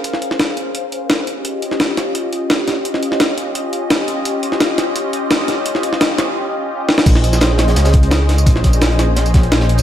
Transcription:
<<
  \new Staff \with { instrumentName = "Analog synth pad" } { \time 4/4 \key bes \dorian \tempo 4 = 171 <des' aes' bes' c'' f''>2.~ <des' aes' bes' c'' f''>8 <des' f' g' ees''>8~ | <des' f' g' ees''>1~ | <des' f' g' ees''>1~ | <des' f' g' ees''>1~ |
<des' f' g' ees''>1 | <des' aes' c'' ees''>1~ | <des' aes' c'' ees''>1 | }
  \new Staff \with { instrumentName = "Detuned saw bass" } { \clef bass \time 4/4 \key bes \dorian r1 | r1 | r1 | r1 |
r1 | bes,,2 des,2 | bes,,8. bes,,2.~ bes,,16 | }
  \new DrumStaff \with { instrumentName = "Drums" } \drummode { \time 4/4 hh16 sn16 hh16 sn16 <hh sn>8 hh8 hh8 hh8 <hh sn>8 hh8 | hh8 hh16 sn16 <hh sn>8 <hh sn>8 hh8 hh8 <hh sn>8 <hh sn>8 | hh16 sn16 hh16 sn16 <hh sn>8 hh8 hh8 hh8 <hh sn>8 hh8 | hh8 hh16 sn16 <hh sn>8 <hh sn>8 hh8 hh8 <hh sn>8 <hh sn>8 |
hh16 sn16 hh16 sn16 <hh sn>8 <hh sn>8 r4 r8 sn16 sn16 | <cymc hh bd tamb>16 sn16 <hh tamb>16 <hh sn tamb>16 <hh sn tamb>8 <hh sn>16 <hh sn>16 <hh sn tamb>16 <hh sn tamb>16 <hh bd>16 hh16 <hh sn tamb>8 <hh sn>16 <hh tamb>16 | <hh bd tamb>16 sn16 <hh bd sn tamb>16 <hh tamb>16 <hh sn tamb>16 hh16 <hh sn tamb>8 <hh sn tamb>16 <hh tamb>16 <hh bd sn>16 hh16 <hh sn tamb>16 <hh sn>16 hh16 <hh tamb>16 | }
>>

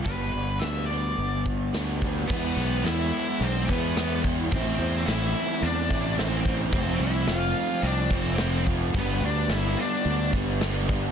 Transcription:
<<
  \new Staff \with { instrumentName = "Lead electric guitar" } { \time 4/4 \key e \phrygian \tempo 4 = 108 b'4 e''8 d''4 r4. | b4 e'4 c'8 b4 r8 | c'4 e'4 d'4 c'8. r16 | c'8 e'8 f'4 d'8 c'4 r8 |
b8 d'8 e'8 d'4 r4. | }
  \new Staff \with { instrumentName = "Overdriven electric guitar" } { \time 4/4 \key e \phrygian <g, d g b d'>4 <d g b d'>8 <g b d'>4. <d g b d'>8 <g b d'>8 | <e gis b e'>4 <e gis b e'>4. <gis b e'>8 <e gis b e'>8 <gis b e'>8 | <a, e a c' e'>4 <e a c' e'>4. <a c' e'>8 <e a c' e'>8 <a c' e'>8 | <f a c' f'>4 <f a c' f'>4. <a c' f'>8 <f a c' f'>8 <a c' f'>8 |
<g, d g b d'>4 <d g b d'>4. <g b d'>8 <d g b d'>8 <g b d'>8 | }
  \new Staff \with { instrumentName = "Fingered electric bass" } { \clef bass \time 4/4 \key e \phrygian g,,8 g,,8 d,4 g,,4 d,4 | e,8 b,,8 e,8 r8 b,,8 e,4. | a,,8 e,8 a,,8 r8 e,8 a,,4. | f,,8 c,8 f,,8 r8 c,8 f,,4. |
g,,8 d,8 g,,8 r8 d,8 g,,4. | }
  \new DrumStaff \with { instrumentName = "Drums" } \drummode { \time 4/4 <hho bd>4 <hho sn>4 hho8 bd8 <hho sn>8 bd8 | <cymc bd>8 hho8 <hho sn>8 hho8 hho8 <hho bd>8 <hho sn>8 <hho bd>8 | <hho bd>8 hho8 <hho sn>8 hho8 hho8 <hho bd sn>8 <hho sn>8 <hho bd>8 | <hho bd>8 hho8 <hho sn>8 hho8 hho8 <hho bd>8 <hho sn>8 <hho bd>8 |
<hho bd>8 hho8 <hho sn>8 hho8 hho8 <hho bd>8 <hho sn>8 <hho bd>8 | }
>>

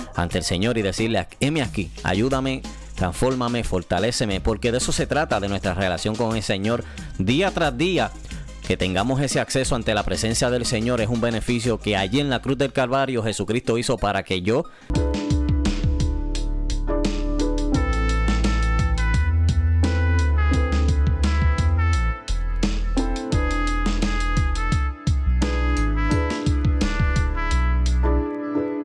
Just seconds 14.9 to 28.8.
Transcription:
<<
  \new Staff \with { instrumentName = "Muted trumpet" } { \time 4/4 \key a \minor \tempo 4 = 86 r1 | a'4 a'8. b'8 r8. b'8. gis'16~ | gis'8 r8 e'8. a'8. r4. | gis'4 gis'8. a'8 r8. gis'8. e'16~ |
e'8 r8 d'8. e'8. r4. | }
  \new Staff \with { instrumentName = "Felt piano" } { \time 4/4 \key a \minor <d' e' gis' b'>2~ <d' e' gis' b'>8. <d' e' gis' d''>8. <d' e' gis' b'>8 | <c' e' a' b'>2. <c' e' a' b'>4 | <c' e' a' b'>2.~ <c' e' a' b'>8 <c' e' a' c''>8 | <d' e' b'>2. <d' e' gis' b'>4 |
<d' e' gis' b'>2~ <d' e' gis' b'>8. <d' e' gis' d''>8. <d' e' gis' b'>8 | }
  \new Staff \with { instrumentName = "Sub bass" } { \clef bass \time 4/4 \key a \minor r4 d,,4. d,,4. | a,,2 e,4. d,8~ | d,4. e,8 a,,16 r16 e,,4~ e,,16 r16 | e,,2 r8. b,,8. gis,,8 |
r4 d,,4 b,,4 r4 | }
  \new DrumStaff \with { instrumentName = "Drums" } \drummode { \time 4/4 <hh bd>16 sn16 <hh bd>16 bd16 <hh sn>16 bd16 <hh bd>8 hh8 hh8 <hh sn>8 hh16 hh16 | <hh bd>16 hh16 hh16 sn16 <hh sn>16 hh16 <hh bd>16 hh16 <hh bd>8 <hh bd>8 <hh sn>8 hh8 | <hh bd>16 sn16 <hh bd>16 bd16 <hh sn>16 bd16 <hh bd>8 hh8 hh8 <hh sn>8 hh16 hh16 | <hh bd>16 hh16 hh16 sn16 <hh sn>16 hh16 <hh bd>16 hh16 <hh bd>8 <hh bd>8 <hh sn>8 hh8 |
<hh bd>16 sn16 <hh bd>16 bd16 <hh sn>16 bd16 <hh bd>8 hh8 hh8 r4 | }
>>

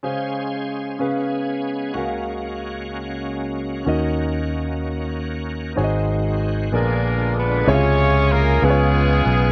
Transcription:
<<
  \new Staff \with { instrumentName = "Grand piano" } { \time 6/8 \key des \major \tempo 4. = 63 <des' aes' c'' f''>4. <des' aes' ces'' f''>4. | <des' ges' bes' f''>2. | <des' ges' bes' ees''>2. | <c' ges' aes' des'' ees''>4. <bes ces' aes' d''>4. |
<c fes' f' aes' des''>4. <ces' f' aes' ces'' des''>4. | }
  \new Staff \with { instrumentName = "Grand piano" } { \clef bass \time 6/8 \key des \major des4. des4. | des4. r4. | ees4. r4. | aes,4. bes,4. |
des4. des4. | }
  \new Staff \with { instrumentName = "Horn section" } { \time 6/8 \key des \major << { r2. | r2. | r2. | r4. <bes bes'>4 <ces' ces''>8 |
<des' des''>4 <bes bes'>8 <aes aes'>4. | } \\ { r2. | r2. | r2. | r4. <d' f'>4. |
<f' aes'>4. <ces' f'>4. | } >> }
  \new Staff \with { instrumentName = "Tonewheel organ" } { \time 6/8 \key des \major << { aes'2. | ges'2.~ | ges'2. | ges'4. aes'4. |
aes'4. aes'4. | } \\ { des'2. | des'2.~ | des'2. | c'4. d'4. |
des''2. | } >> }
  \new Staff \with { instrumentName = "Tonewheel organ" } { \clef bass \time 6/8 \key des \major << { c''4. ces'4. | <des, bes>2. | bes2. | aes4. aes4. |
r4. ces'4. | } \\ { aes2.~ | aes2. | ees2.~ | ees4. d4. |
aes2. | } >> }
  \new Staff \with { instrumentName = "Fingered electric bass" } { \clef bass \time 6/8 \key des \major r2. | r2. | ees,2. | aes,,4. bes,,4. |
des,4. des,4 ces,8 | }
>>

